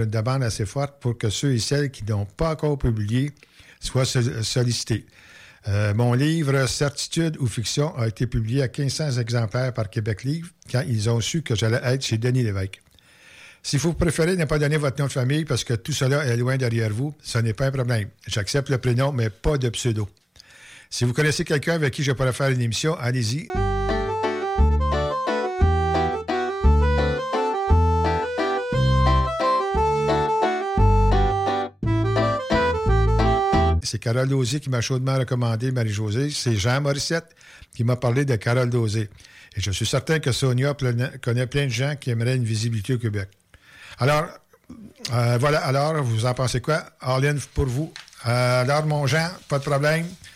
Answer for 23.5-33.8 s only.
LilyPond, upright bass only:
\new Staff \with { instrumentName = "Upright bass" } { \clef bass \time 3/4 \key g \major \tempo 4 = 175 g,,2 r4 | d,2 r4 | e,2 r4 | d,2 r4 |
e,2 r4 | c,2 r4 | d,2 r4 | g,,2 r4 |
a,,2 e,4 | a,,2 e,4 | }